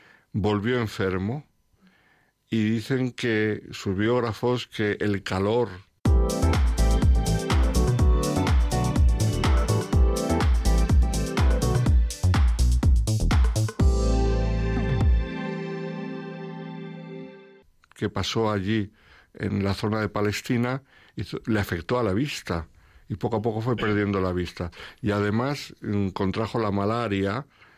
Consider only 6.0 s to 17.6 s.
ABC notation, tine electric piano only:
X:1
M:4/4
L:1/16
Q:1/4=124
K:Ador
V:1 name="Tine electric piano"
[E,G,A,CG]3 [E,G,A,CA] z2 [E,G,A,CG] z2 [E,G,A,CG]3 [E,G,A,CB] z [D,F,A,B,F] z | [D,F,A,B,F]3 [D,F,A,B,A] z2 [D,F,A,B,F] z2 [E,G,A,DF]3 [E,G,A,DA] z [E,G,A,DF] z | [E,G,A,CG]3 [E,G,A,CA] z2 [E,G,A,CG] z2 [E,G,A,CG]3 [E,G,A,CB] z [D,F,A,B,F] z | z16 |
[E,G,A,CG]16- | [E,G,A,CG]16 |]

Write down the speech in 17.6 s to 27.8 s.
que pasó allí en la zona de Palestina le afectó a la vista y poco a poco fue perdiendo la vista. Y además mm, contrajo la malaria